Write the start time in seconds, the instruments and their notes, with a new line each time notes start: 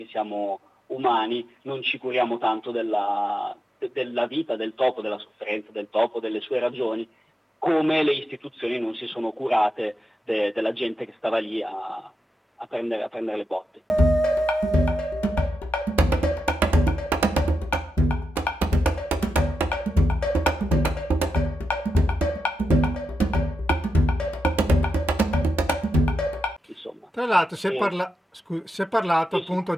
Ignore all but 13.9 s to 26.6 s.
Already playing: bansuri D#5
13.98 bombo rim, bombo low, djembe slap, djembe bass, low conga
14.13 high conga
14.23 bombo rim, cowbell, djembe slap
14.37 bombo rim, djembe slap
14.49 bombo rim
14.62 bombo rim, djembe tone, high conga
14.74 bombo low, cowbell, high conga, low conga, djembe bass
14.87 bombo rim, djembe slap
14.99 cowbell
15.12 djembe tone
15.23 djembe slap, high conga
15.37 bombo rim, bombo low, cowbell, djembe slap, djembe bass, low conga
15.62 bombo rim, djembe slap, djembe tone
15.74 bombo rim, cowbell
15.87 bombo rim, high conga
15.98 bombo low, djembe slap, djembe bass, low conga
16.12 bombo rim, djembe slap, djembe tone
16.23 bombo rim, cowbell, djembe slap, djembe tone
16.37 bombo rim, djembe slap
16.48 bombo rim, djembe slap
16.62 djembe slap, djembe tone, high conga
16.73 bombo rim, bombo low, cowbell, djembe slap, high conga, djembe bass, low conga
16.87 bombo rim, djembe slap, djembe tone
16.98 bombo rim, cowbell
17.12 djembe slap, djembe tone
17.23 djembe slap, high conga
17.36 bombo rim, bombo low, cowbell, djembe slap, low conga, djembe bass
17.48 bombo rim, djembe tone
17.62 djembe slap, djembe tone, high conga
17.73 bombo rim, djembe slap
17.97 bombo low, djembe slap, low conga, djembe bass
18.11 bombo rim, djembe tone
18.22 bombo rim, djembe slap
18.36 bombo rim, djembe slap
18.47 bombo rim
18.61 djembe slap, djembe tone, high conga
18.72 bombo rim, bombo low, high conga, djembe bass, low conga
18.86 bombo rim, djembe slap
18.97 bombo rim, cowbell
19.11 djembe slap, djembe tone
19.22 djembe slap, high conga
19.36 bombo rim, bombo low, cowbell, djembe slap, low conga, djembe bass
19.47 bombo rim
19.61 djembe slap, djembe tone, high conga
19.72 bombo rim, cowbell, djembe slap
19.86 high conga
19.96 bombo low, djembe slap, low conga, djembe bass
20.10 bombo rim, djembe tone
20.21 bombo rim, cowbell, djembe slap
20.35 bombo rim, djembe slap, djembe tone
20.46 bombo rim, djembe slap
20.60 bombo rim, high conga, djembe tone
20.71 bombo rim, bombo low, cowbell, djembe tone, high conga, low conga, djembe bass
20.85 bombo rim, djembe slap
20.96 bombo rim, cowbell
21.10 djembe tone
21.21 djembe slap
21.35 bombo rim, bombo low, cowbell, djembe bass, low conga
21.46 bombo rim
21.60 djembe slap, djembe tone, high conga
21.70 bombo rim, cowbell
21.86 high conga
21.95 bombo rim, bombo low, djembe slap, high conga, djembe bass, low conga
22.09 bombo rim, djembe slap, djembe tone
22.21 cowbell, djembe tone, high conga
22.35 high conga
22.45 bombo rim
22.59 djembe tone, high conga
22.70 bombo low, cowbell, djembe slap, djembe tone, djembe bass, low conga
22.84 bombo rim, djembe slap, high conga
22.95 bombo rim, cowbell
23.09 djembe tone
23.20 djembe slap, djembe tone, high conga
23.33 bombo rim, bombo low, cowbell, djembe bass, low conga
23.45 djembe slap
23.59 djembe bass
23.69 bombo rim, djembe slap, djembe tone
23.84 djembe slap, high conga
23.95 bombo low, djembe slap, djembe bass, low conga
24.08 bombo rim, djembe tone
24.20 bombo rim, cowbell, djembe slap
24.33 bombo rim, djembe slap
24.45 bombo rim, djembe tone
24.58 djembe slap, djembe tone, high conga
24.69 bombo rim, bombo low, cowbell, djembe slap, high conga, djembe bass, low conga
24.83 bombo rim, djembe slap
24.94 bombo rim, cowbell, djembe tone
25.08 djembe slap, djembe tone
25.19 djembe slap, high conga
25.33 bombo rim, bombo low, cowbell, low conga, djembe bass
25.45 bombo rim, djembe tone
25.58 djembe slap, djembe tone, high conga
25.69 bombo rim, cowbell, djembe slap
25.83 high conga
25.94 bombo low, djembe slap, low conga, djembe bass
26.08 bombo rim, djembe tone
26.19 bombo rim, cowbell, djembe slap
26.33 bombo rim, djembe slap
26.44 bombo rim